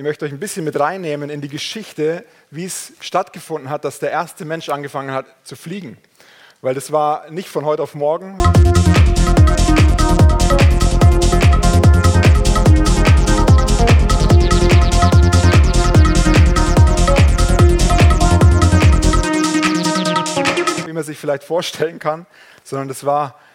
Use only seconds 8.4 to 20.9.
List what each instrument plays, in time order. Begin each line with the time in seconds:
Already playing: synth texture F3 F4
8.44 analog synth bass F2, closed hi-hat, high woodblock, shekere
8.54 acid bass F3, analog synth lead F4, kick, closed hi-hat, shekere
8.65 analog synth bass F2, acid bass F3, closed hi-hat, shekere
8.75 analog synth bass F2, open hi-hat, high woodblock, shekere
8.86 analog synth bass F2, acid bass F3, analog synth lead D#4, closed hi-hat, shekere
8.96 acid bass F3, kick, clap, closed hi-hat, high woodblock, shekere
9.06 analog synth bass F1, closed hi-hat, shekere
9.16 analog synth bass F1, acid bass F3, open hi-hat, shekere
9.27 analog synth bass F1, acid bass F3, closed hi-hat, high woodblock, shekere
9.37 analog synth lead D#4, kick, closed hi-hat, shekere
9.47 analog synth bass F1, acid bass F3, closed hi-hat, high woodblock, shekere
9.57 analog synth bass F1, acid bass F3, open hi-hat, shekere
9.67 analog synth bass F1, analog synth lead D#4, closed hi-hat, shekere
9.78 acid bass F3, kick, clap, closed hi-hat, high woodblock, shekere
9.88 analog synth bass F#1, acid bass F3, closed hi-hat, shekere
9.99 analog synth bass D#1, analog synth lead D#4, open hi-hat, high woodblock, shekere
10.09 analog synth bass D#1, acid bass F3, closed hi-hat, shekere
10.19 acid bass F3, analog synth lead D#4, kick, closed hi-hat, shekere
10.29 analog synth bass F1, closed hi-hat, high woodblock, shekere
10.40 analog synth bass F1, acid bass F3, open hi-hat, shekere
10.50 analog synth bass F1, acid bass F3, analog synth lead C#4, closed hi-hat, high woodblock, shekere
10.60 kick, clap, closed hi-hat, shekere
10.71 analog synth bass F1, acid bass F3, closed hi-hat, shekere
10.80 analog synth bass F1, acid bass F3, open hi-hat, high woodblock, shekere
10.91 analog synth bass F1, closed hi-hat, shekere
11.01 acid bass F3, synth texture G#3, analog synth lead F4, kick, closed hi-hat, high woodblock, shekere
11.11 analog synth bass F1, acid bass F3, closed hi-hat, shekere
11.22 analog synth bass F1, open hi-hat, shekere
11.32 analog synth bass F1, acid bass F3, analog synth lead F4, closed hi-hat, high woodblock, shekere
11.42 acid bass F3, kick, clap, closed hi-hat, shekere
11.51 analog synth bass F1, closed hi-hat, high woodblock, shekere
11.63 analog synth bass F1, acid bass F3, analog synth lead F4, open hi-hat, shekere
11.73 analog synth bass F2, acid bass F3, closed hi-hat, shekere
11.83 analog synth lead F4, kick, closed hi-hat, high woodblock, shekere
11.93 analog synth bass F2, acid bass F3, closed hi-hat, shekere
12.04 analog synth bass F2, acid bass F3, open hi-hat, high woodblock, shekere
12.14 analog synth bass F2, analog synth lead D#4, closed hi-hat, shekere
12.24 acid bass F3, kick, clap, closed hi-hat, shekere
12.34 analog synth bass F1, acid bass F3, closed hi-hat, high woodblock, shekere
12.45 analog synth bass F1, open hi-hat, shekere
12.55 analog synth bass F1, acid bass F3, closed hi-hat, high woodblock, shekere
12.66 acid bass F3, analog synth lead D#4, kick, closed hi-hat, shekere
12.76 analog synth bass F1, closed hi-hat, shekere
12.86 analog synth bass F1, acid bass F3, open hi-hat, high woodblock, shekere
12.97 analog synth bass F1, acid bass F3, analog synth lead D#4, closed hi-hat, shekere
13.07 kick, clap, closed hi-hat, high woodblock, shekere
13.17 analog synth bass F#1, acid bass F3, closed hi-hat, shekere
13.27 analog synth bass D#1, acid bass F3, analog synth lead D#4, open hi-hat, shekere
13.38 analog synth bass D#1, closed hi-hat, high woodblock, shekere
13.48 acid bass F3, analog synth lead C4, kick, closed hi-hat, shekere
13.58 analog synth bass F1, acid bass F3, closed hi-hat, high woodblock, shekere
13.68 analog synth bass F1, open hi-hat, shekere
13.79 analog synth bass F1, acid bass F3, analog synth lead A#3, closed hi-hat, shekere
13.89 acid bass F#3, kick, clap, closed hi-hat, high woodblock, shekere
13.99 analog synth bass F1, closed hi-hat, shekere
14.10 analog synth bass F1, acid bass F3, open hi-hat, high woodblock, shekere
14.20 analog synth bass F1, acid bass D#3, closed hi-hat, shekere
14.30 acid bass F3, analog synth lead F4, synth texture F4, kick, closed hi-hat, high woodblock, shekere
14.40 analog synth bass F1, acid bass F#3, closed hi-hat, shekere
14.51 analog synth bass F1, acid bass F3, open hi-hat, high woodblock, shekere
14.61 analog synth bass F1, acid bass F3, analog synth lead F4, closed hi-hat, shekere
14.71 acid bass F#3, kick, clap, closed hi-hat, shekere
14.81 analog synth bass F1, acid bass F3, closed hi-hat, high woodblock, shekere
14.92 analog synth bass F1, acid bass F3, analog synth lead F4, open hi-hat, shekere
15.02 analog synth bass F2, acid bass F#3, closed hi-hat, high woodblock, shekere
15.12 acid bass F3, analog synth lead F4, kick, closed hi-hat, shekere
15.22 analog synth bass F2, acid bass F3, closed hi-hat, shekere
15.33 analog synth bass F2, acid bass F#3, open hi-hat, high woodblock, shekere
15.43 analog synth bass F2, acid bass F3, analog synth lead D#4, closed hi-hat, shekere
15.53 acid bass F3, kick, clap, closed hi-hat, high woodblock, shekere
15.64 analog synth bass F1, acid bass F#3, closed hi-hat, shekere
15.73 analog synth bass F1, acid bass F3, open hi-hat, shekere
15.84 analog synth bass F1, acid bass F3, closed hi-hat, high woodblock, shekere
15.94 acid bass F#3, analog synth lead D#4, kick, closed hi-hat, shekere
16.05 analog synth bass F1, acid bass F3, closed hi-hat, high woodblock, shekere
16.15 analog synth bass F1, acid bass F3, open hi-hat, shekere
16.25 analog synth bass F1, acid bass F#3, analog synth lead D#4, closed hi-hat, shekere
16.35 acid bass F3, kick, clap, closed hi-hat, high woodblock, shekere
16.46 analog synth bass F#1, acid bass F3, closed hi-hat, shekere
16.56 analog synth bass D#1, acid bass F#3, analog synth lead D#4, open hi-hat, high woodblock, shekere
16.66 analog synth bass D#1, acid bass F3, closed hi-hat, shekere
16.77 acid bass F3, analog synth lead D#4, kick, closed hi-hat, shekere
16.87 analog synth bass F1, acid bass F#3, closed hi-hat, high woodblock, shekere
16.97 analog synth bass F1, acid bass F3, open hi-hat, shekere
17.07 analog synth bass F1, acid bass F3, analog synth lead C#4, closed hi-hat, high woodblock, shekere
17.18 acid bass F#3, kick, clap, closed hi-hat, shekere
17.28 analog synth bass F1, acid bass F3, closed hi-hat, shekere
17.38 analog synth bass F1, acid bass F3, open hi-hat, high woodblock, shekere
17.49 analog synth bass F1, acid bass F#3, closed hi-hat, shekere
17.59 acid bass F3, synth texture D#4, analog synth lead F4, kick, closed hi-hat, high woodblock, shekere
17.69 analog synth bass F1, acid bass F3, closed hi-hat, shekere
17.79 analog synth bass F1, acid bass F#3, open hi-hat, shekere
17.89 analog synth bass F1, acid bass F3, analog synth lead F4, closed hi-hat, high woodblock, shekere
18.00 acid bass F3, kick, clap, closed hi-hat, shekere
18.10 analog synth bass F1, acid bass F#3, closed hi-hat, high woodblock, shekere
18.20 analog synth bass F1, acid bass F3, analog synth lead F4, open hi-hat, shekere
18.31 analog synth bass F2, acid bass F3, closed hi-hat, shekere
18.41 acid bass F#3, analog synth lead F4, kick, closed hi-hat, high woodblock, shekere
18.51 analog synth bass F2, acid bass F3, closed hi-hat, shekere
18.62 analog synth bass F2, acid bass F3, open hi-hat, high woodblock, shekere
18.72 analog synth bass F2, acid bass F#3, analog synth lead D#4, closed hi-hat, shekere
18.82 acid bass F3, kick, clap, closed hi-hat, shekere
18.92 analog synth bass F1, acid bass F3, closed hi-hat, high woodblock, shekere
19.03 analog synth bass F1, acid bass F#3, open hi-hat, shekere
19.13 analog synth bass F1, acid bass F3, closed hi-hat, high woodblock, shekere
19.23 acid bass F3, analog synth lead D#4, closed hi-hat, shekere
19.33 acid bass F#3, closed hi-hat, shekere
19.43 acid bass F3, open hi-hat, high woodblock, shekere
19.54 acid bass F3, analog synth lead D#4, closed hi-hat, shekere
19.64 acid bass F#3, clap, closed hi-hat, high woodblock, shekere
19.75 acid bass F3, closed hi-hat, shekere
19.84 acid bass F3, analog synth lead D#4, open hi-hat, shekere
19.95 acid bass F#3, closed hi-hat, high woodblock, shekere
20.05 acid bass F3, analog synth lead D#4, closed hi-hat, shekere
20.16 acid bass F3, closed hi-hat, high woodblock, shekere
20.26 open hi-hat, shekere
20.36 acid bass F3, analog synth lead C#4, closed hi-hat, shekere
20.47 acid bass F3, clap, closed hi-hat, high woodblock, shekere
20.57 acid bass F4, closed hi-hat, shekere
20.67 acid bass F4, open hi-hat, high woodblock, shekere
20.77 acid bass F3, closed hi-hat, shekere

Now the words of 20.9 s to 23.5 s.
wie man sich vielleicht vorstellen kann, sondern das war